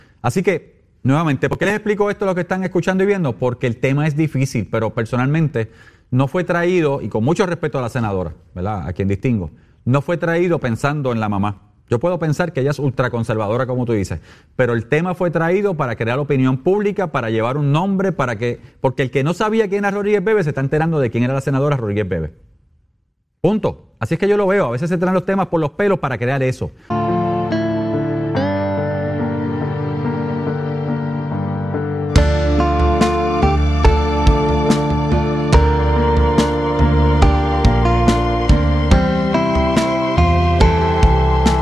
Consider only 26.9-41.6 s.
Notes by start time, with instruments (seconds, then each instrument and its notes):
Already playing: grand piano D2 A2 D3, string section A2 D3 F3 D4 A4, clean electric guitar F4
27.08 grand piano F3
27.50 grand piano A2, clean electric guitar E4
27.93 grand piano D3
28.35 grand piano G2, string section A#2 G3 G4, clean electric guitar D4
28.77 grand piano D3
29.19 grand piano A#3
29.61 grand piano D3
30.05 grand piano A#3
30.47 grand piano D3
30.88 grand piano A#3
31.32 grand piano G2
31.74 grand piano D3
32.15 fingered electric bass D2, steel-string acoustic guitar D3 F3 D4 F4 A4, grand piano D3, clean electric guitar D4, string section A4 D5 F5 D6, kick, floor tom, crash
32.58 grand piano A3, clean electric guitar F4
32.80 floor tom
33.00 grand piano D3, clean electric guitar F4, snare
33.42 fingered electric bass D2, grand piano A3, clean electric guitar G4, floor tom
33.84 grand piano D3, steel-string acoustic guitar F3 D4 F4 A4, clean electric guitar A4, kick, floor tom
34.26 fingered electric bass C2, grand piano A3, kick
34.49 floor tom
34.69 grand piano D3, snare
34.90 floor tom
35.11 grand piano A3, steel-string acoustic guitar D4 F4 A4, floor tom
35.52 fingered electric bass D2, steel-string acoustic guitar D3 F3 C4 D4 A#4, grand piano D3, string section A#4 F5 C6, clean electric guitar A#4, kick, floor tom
35.96 grand piano A#3
36.17 floor tom
36.38 grand piano D4, snare
36.79 fingered electric bass D2, grand piano A#3, floor tom
37.22 steel-string acoustic guitar F3 C4 D4 A#4, grand piano D4, clean electric guitar G4, kick, floor tom
37.64 fingered electric bass A#1, grand piano A#3, kick
37.85 clean electric guitar F4
38.07 grand piano D4, snare
38.48 fingered electric bass D2, grand piano A#3, steel-string acoustic guitar C4 D4 A#4, kick, floor tom
38.91 fingered electric bass E2, steel-string acoustic guitar G3 C4 G4, grand piano G3, clean electric guitar C4, string section G4 C5 E5, kick, floor tom
39.34 grand piano C3, clean electric guitar E4
39.55 floor tom
39.77 clean electric guitar E4, snare
40.18 fingered electric bass E2, clean electric guitar F4, floor tom
40.60 grand piano E3, steel-string acoustic guitar G3 C4 E4 G4, clean electric guitar A4, kick, floor tom
41.03 fingered electric bass C2, grand piano E3, kick
41.46 grand piano E3, snare